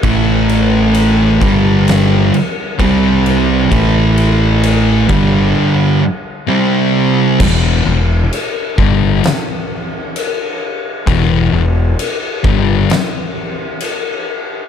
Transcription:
<<
  \new Staff \with { instrumentName = "Distorted electric guitar" } { \clef bass \time 4/4 \key e \minor \tempo 4 = 65 <a, e a>4. <g, d g>4 r8 <c g c'>4 | <a, e a>4. <g, d g>4 r8 <c g c'>4 | r1 | r1 | }
  \new Staff \with { instrumentName = "Distorted electric guitar" } { \clef bass \time 4/4 \key e \minor <a, e a>4. <g, d g>4 r8 <c g c'>4 | <a, e a>4. <g, d g>4 r8 <c g c'>4 | <e, b, e>8 <e, b,>8 r8 <g, d g>8 r2 | <e, b, e>8 <e, b,>8 r8 <g, d g>8 r2 | }
  \new Staff \with { instrumentName = "Fingered electric bass" } { \clef bass \time 4/4 \key e \minor a,,4. g,,4 r8 c,4 | a,,4. g,,8 r2 | e,,8 e,,8 r8 g,,8 r2 | e,,8 e,,8 r8 g,,8 r2 | }
  \new DrumStaff \with { instrumentName = "Drums" } \drummode { \time 4/4 <cymc bd>8 cymc8 cymc8 <cymc bd>8 <cymc sn>8 cymc8 <cymc bd>8 cymc8 | <cymc bd>8 cymc8 cymc8 <cymc bd>8 r4 r4 | <cymc bd>4 cymc8 bd8 <cymc sn>4 cymc4 | <cymc bd>4 cymc8 bd8 <cymc sn>4 cymc4 | }
>>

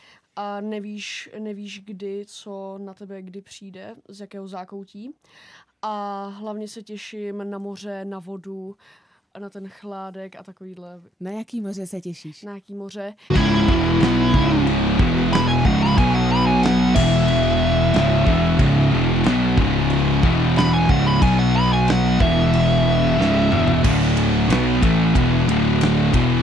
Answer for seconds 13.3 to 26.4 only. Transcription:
<<
  \new Staff \with { instrumentName = "Lead electric guitar" } { \time 4/4 \key d \lydian \tempo 4 = 92 e'2 r4 b''16 gis''16 fis''16 b''16 | gis''16 fis''16 b''16 gis''16 fis''8 e''2~ e''8~ | e''8 r2 r8 b''16 gis''16 fis''16 b''16 | gis''16 fis''16 b''16 gis''16 fis''8 e''2~ e''8 |
r1 | }
  \new Staff \with { instrumentName = "Distorted electric guitar" } { \clef bass \time 4/4 \key d \lydian <cis, gis, cis>8 <e, b, e>8 <b, fis b>8 <cis, gis, cis>4 <e, b, e>4 <cis, gis, cis>8 | <b, fis b>4. <e, b, e>4. <cis, gis, cis>8 <e, b, e>8 | <cis, gis, cis>8 <e, b, e>8 <b, fis b>8 <cis, gis, cis>4 <e, b, e>4 <cis, gis, cis>8 | <b, fis b>4. <e, b, e>4. <cis, gis, cis>8 <e, b, e>8 |
<d, a, d>4 <b, fis b>8 <a, e a>8 <e, b, e>8 <d, a, d>4 <e, b, e>8 | }
  \new Staff \with { instrumentName = "Distorted electric guitar" } { \clef bass \time 4/4 \key d \lydian <cis, gis, cis>8 <e, b, e>8 <b, fis b>8 <cis, gis, cis>4 <e, b, e>4 <cis, gis, cis>8 | <b, fis b>4. <e, b, e>4. <cis, gis, cis>8 <e, b, e>8 | <cis, gis, cis>8 <e, b, e>8 <b, fis b>8 <cis, gis, cis>4 <e, b, e>4 <cis, gis, cis>8 | <b, fis b>4. <e, b, e>4. <cis, gis, cis>8 <e, b, e>8 |
<d, a, d>4 <b, fis b>8 <a, e a>8 <e, b, e>8 <d, a, d>4 <e, b, e>8 | }
  \new Staff \with { instrumentName = "Distorted electric guitar" } { \clef bass \time 4/4 \key d \lydian <cis, gis, cis>8 <e, b, e>8 <b, fis b>8 <cis, gis, cis>4 <e, b, e>4 <cis, gis, cis>8 | <b, fis b>4. <e, b, e>4. <cis, gis, cis>8 <e, b, e>8 | <cis, gis, cis>8 <e, b, e>8 <b, fis b>8 <cis, gis, cis>4 <e, b, e>4 <cis, gis, cis>8 | <b, fis b>4. <e, b, e>4. <cis, gis, cis>8 <e, b, e>8 |
<d, a, d>4 <b, fis b>8 <a, e a>8 <e, b, e>8 <d, a, d>4 <e, b, e>8 | }
  \new Staff \with { instrumentName = "Picked electric bass" } { \clef bass \time 4/4 \key d \lydian cis,,8 e,,8 b,,8 cis,,4 e,,4 cis,,8 | b,,4. e,,4. cis,,8 e,,8 | cis,,8 e,,8 b,,8 cis,,4 e,,4 cis,,8 | b,,4. e,,4. cis,,8 e,,8 |
d,,4 b,,8 a,,8 e,,8 d,,4 e,,8 | }
  \new DrumStaff \with { instrumentName = "Drums" } \drummode { \time 4/4 <cymc bd>8 bd8 <cymc sn>8 bd8 cymc8 bd8 <cymc sn>8 bd16 sn16 | <cymc bd>4 <cymc sn>8 <cymc bd>8 cymc4 <cymc sn>8 bd8 | <cymc bd>4 <cymc sn>8 bd8 cymc8 bd8 <cymc sn>8 bd8 | <cymc bd>4 <cymc sn>8 bd8 cymc4 sn8 toml16 tomfh16 |
<cymc bd>8 cymr8 <cymr sn>8 <bd cymr>8 <bd cymr>8 cymr8 <cymr sn>8 <bd cymr>8 | }
>>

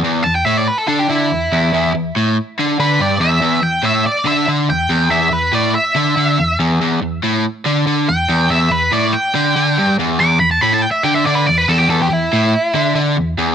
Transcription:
<<
  \new Staff \with { instrumentName = "Lead electric guitar" } { \time 4/4 \key e \minor \tempo 4 = 142 r8 a''16 g''16 e''16 d''16 b'16 a'16 a'16 g'16 e'4.~ | e'8 r2 b'8 d''8 e''8~ | e''8 g''8 e''8 d''8 e''8 r8 g''4 | e''8 b'8 d''8 e''2 r8 |
r2. g''4 | e''8 b'8 d''8 g''2 r8 | d'''8 b''16 a''16 b''16 a''16 g''16 e''16 g''16 e''16 d''16 b'16 d''16 b'16 a'16 g'16 | a'16 g'16 e'2 r4. | }
  \new Staff \with { instrumentName = "Overdriven electric guitar" } { \clef bass \time 4/4 \key e \minor e,8 e,8 a,8 r8 d8 d8 e,8 e,8 | e,8 e,8 a,8 r8 d8 d8 g,8 e,8 | e,8 e,8 a,8 r8 d8 d8 e,8 e,8 | e,8 e,8 a,8 r8 d8 d8 e,8 e,8 |
e,8 e,8 a,8 r8 d8 d8 e,8 e,8 | e,8 e,8 a,8 r8 d8 d8 g,8 e,8 | e,8 e,8 a,8 r8 d8 d8 e,8 e,8 | e,8 e,8 a,8 r8 d8 d8 e,8 e,8 | }
>>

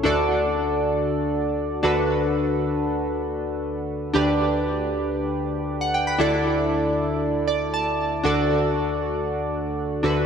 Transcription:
\new Staff \with { instrumentName = "Synth keys" } { \time 4/4 \key d \major \tempo 4 = 117 << { r1 | r1 | r2. r16 fis''16 g''16 b''16~ | b''16 r2 r16 d''8 a''4 |
r1 | } \\ { <d, d d' fis' a' d''>2.~ <d, d d' fis' a' d''>8 <d, d d' fis' a' b'>8~ | <d, d d' fis' a' b'>2.~ <d, d d' fis' a' b'>8 r8 | <d, d d' g' b' d''>1 | <d, d d' e' a' d''>1 |
<d, d d' fis' a' d''>2.~ <d, d d' fis' a' d''>8 <d, d d' fis' a' b'>8 | } >> }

